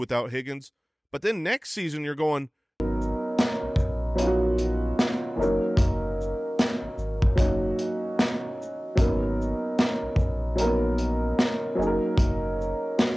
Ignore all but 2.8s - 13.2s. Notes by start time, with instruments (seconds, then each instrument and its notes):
Already playing: sub bass G#1, upright piano F#3 B3 C#4 D#4 A#4
3.02 shaker
3.39 snare, closed hi-hat
3.62 sub bass A#1
3.76 sub bass A#1, kick, shaker
4.15 upright piano F#3 B3 C#4 D#4, closed hi-hat
4.20 upright piano F4
4.27 upright piano F#4
4.58 closed hi-hat, shaker
4.99 snare, closed hi-hat
5.36 sub bass F#1, upright piano E3 A#3 C#4 D#4
5.41 upright piano F#3 A#4, shaker
5.77 sub bass F#1, kick, closed hi-hat
6.21 shaker
6.59 snare, closed hi-hat
6.82 sub bass G#1
6.98 sub bass G#1, shaker
7.22 kick
7.35 sub bass F#1, upright piano F#3 A#3 C#4 D#4, kick, closed hi-hat
7.40 upright piano F#4
7.79 closed hi-hat, shaker
8.19 snare, closed hi-hat
8.62 shaker
8.95 sub bass G#1, upright piano F#3 A#3 C#4 D#4, kick, closed hi-hat
9.00 upright piano B3 A#4
9.42 shaker
9.79 snare, closed hi-hat
10.02 sub bass A#1
10.16 sub bass A#1, kick, shaker
10.56 upright piano F#3 A#3 C#4 D#4, closed hi-hat
10.61 upright piano B3 A#4
10.98 closed hi-hat, shaker
11.39 snare, closed hi-hat
11.75 sub bass F#1, upright piano F#3 A#3 C#4 D#4
11.80 upright piano G#4, shaker
11.87 upright piano A#4
12.18 sub bass F#1, kick, closed hi-hat
12.61 shaker
12.98 upright piano A#3 F#4, snare, closed hi-hat